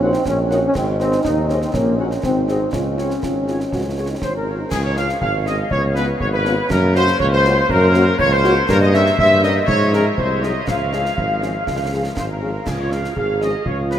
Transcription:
Already playing: A#1 D#4
0.01 C4 F#4 A#4 C#5
0.13 snare
0.26 A#1 C#4, concert bass drum, snare
0.49 D#4 F#4 A#4 C#5 F#5, snare
0.64 C#4
0.75 G#1 C4 D#4, concert bass drum, snare, crash
0.99 C4 G#4 C5 D#5, snare
1.12 snare
1.23 D#2 D#4, concert bass drum, snare
1.49 C#4 G#4 C5 D#5, snare
1.62 C4, snare
1.74 A#1 A#3 C#4, concert bass drum, snare
1.98 C#4 F#4 C#5 F#5
2.11 snare
2.23 G#1 C4 D#4, concert bass drum, snare
2.48 C4 F#4 G#4 D#5, snare
2.71 C#2 C#4 F4, concert bass drum, snare
2.98 F4 G#4 C#5, snare
3.10 snare
3.23 G#1 F4, concert bass drum, snare
3.48 F4 G#4 C#5, snare
3.60 snare
3.72 C#2 F#4, concert bass drum, snare
3.97 F4 G#4 C#5
4.10 D#4
4.22 G#1 C#4 C5, concert bass drum, snare
4.34 A#4
4.46 F4 G#4 C#5
4.60 D#4
4.70 C#2 C#3 G#3 G#4, concert bass drum, snare, crash
4.83 C#5
4.95 G#3 C#4 F4 F5, snare
5.09 snare
5.20 G#1 F5, concert bass drum
5.45 G#3 C#4 F4 D#5, snare
5.70 C#2 B3 C#5, concert bass drum
5.95 B3 C#4 F4 B4, snare
6.20 G#1 C#5, concert bass drum
6.32 B4
6.45 B3 C#4 F4, snare
6.70 F#2 C#3 A#3 A#4, concert bass drum, snare
6.94 A#3 C#4 F#4 C5, snare
7.07 snare
7.19 C#2 C#5, concert bass drum
7.32 C5
7.45 A#3 C#4 F#4, snare
7.69 F#2 A#4, concert bass drum
7.94 A#3 C#4 F#4, snare
8.18 C#2 C#5, concert bass drum
8.31 C5
8.43 A#3 C#4 F#4, snare
8.68 G2 C#3 A#3 A#4, concert bass drum, snare, crash
8.80 D#5
8.92 G3 C#4 A#4 E5, snare
9.06 snare
9.18 G2 E5, concert bass drum
9.42 G3 C#4 A#4 D#5, snare
9.67 G#2 F3 G#3 C#5, concert bass drum
9.93 F3 C#4 G#4 A#4, snare
10.17 C2 F#3 C5, concert bass drum
10.42 F#3 D#4 G#4 D#5, snare
10.67 C#2 F3 G#3 F5, concert bass drum, snare
10.93 F3 C#4 G#4, snare
11.05 snare
11.17 G#1, concert bass drum
11.42 F3 C#4 G#4, snare
11.67 C#2, concert bass drum, snare
11.92 F3 C#4 G#4
12.16 G#1 C5, concert bass drum, snare
12.29 A#4
12.42 F3 C#4 G#4
12.67 C#2 F4 G#4, concert bass drum, snare, crash
12.79 C#5
12.90 F3 G#3 C#4 G#4 F5, snare
13.04 snare
13.16 G#1 G#4 F5, concert bass drum
13.40 F3 G#3 C#4 G#4 D#5, snare
13.65 C#2 F4 C#5, concert bass drum
13.91 F3 B3 C#4 F4 B4, snare

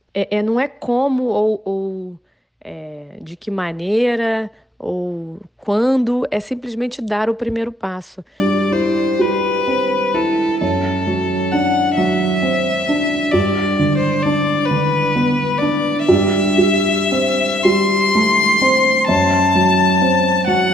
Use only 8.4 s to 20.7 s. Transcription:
Already playing: G2 G3 D5
8.72 E4 C5
9.19 G3 B4
9.68 C4
10.14 E4 A4
10.60 F#2 A4
11.07 F#3
11.52 D4 F#5
11.97 F#3 E5
12.43 C4
12.89 D4
13.31 G2 D5
13.79 D3
13.98 C5
14.22 D4 D5
14.66 B4
14.71 D3
15.16 B3
15.58 D4 D5
16.05 E5
16.09 G2
16.58 G3
17.12 C4
17.64 G3 C6
18.15 A3
18.61 C4
19.08 F#2 A5
19.55 F#3
20.01 C4
20.47 F#3 F#5

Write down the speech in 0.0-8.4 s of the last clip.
É, é não é como ou, ou é, de que maneira ou quando, é simplesmente dar o primeiro passo.